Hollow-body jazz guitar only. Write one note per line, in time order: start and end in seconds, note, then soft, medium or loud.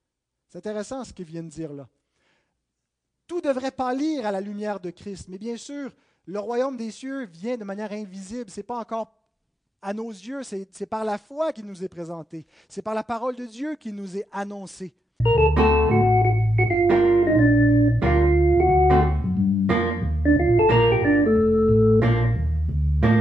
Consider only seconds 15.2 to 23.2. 15.56 15.99 D3 medium
15.56 16.00 A3 medium
15.56 16.00 C4 medium
15.56 16.00 F#4 medium
16.89 17.33 G3 soft
16.89 17.33 D4 soft
16.89 17.33 F4 medium
16.89 17.33 A#4 medium
18.02 18.21 G3 soft
18.02 18.21 D4 soft
18.02 18.21 F4 medium
18.02 18.22 A#4 medium
18.90 19.01 D3 medium
18.90 19.01 A3 medium
18.90 19.01 C4 medium
18.90 19.02 F#4 medium
19.69 19.88 F3 medium
19.69 19.89 A#3 medium
19.69 19.89 D4 medium
20.69 21.19 F3 medium
20.69 21.20 A#3 medium
20.69 21.20 D4 medium
22.02 22.21 F3 medium
22.02 22.22 A#3 medium
22.02 22.22 D4 medium
23.03 23.20 F3 medium
23.03 23.20 A#3 medium
23.03 23.20 D4 medium